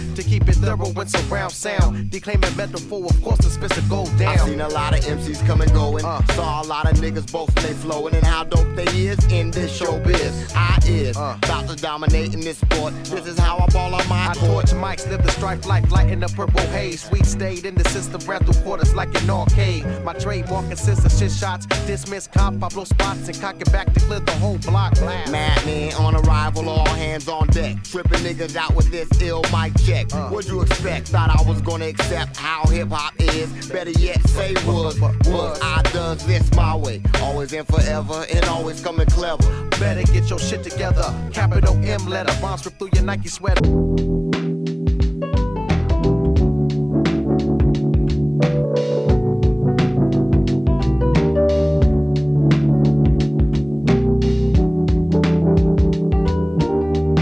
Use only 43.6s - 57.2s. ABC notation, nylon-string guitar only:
X:1
M:4/4
L:1/16
Q:"Swing 16ths" 1/4=88
K:D
V:1 name="Nylon-string guitar"
z8 z c B A G E3 | z16 | z8 z E G B ^A d3 | z16 |
z8 z G B2 ^A G3 |]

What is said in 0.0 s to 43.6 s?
To keep it thorough when surround sound. Declaiming metaphor, of course, the spits to go down. I seen a lot of MCs come and going. Uh. Saw a lot of niggas both they flowing. And how dope they is in this showbiz. I is uh. about to dominate in this sport. This is how I ball on my I court. torch mics, live the strife life, light in the purple haze. We stayed in the system ran through quarters like an arcade. My trademark consists of shit shots, dismiss cop, I blow spots and cock it back to clear the whole block. Laugh. Madman on arrival, all hands on deck. Tripping niggas out with this ill mic check. Uh. What'd you expect? Thought I was gonna accept how hip hop is. Better yet, say was. Was I does this my way. Always and forever, and always coming clever. Better get your shit together. Capital M letter, bombs rip through your Nike sweater.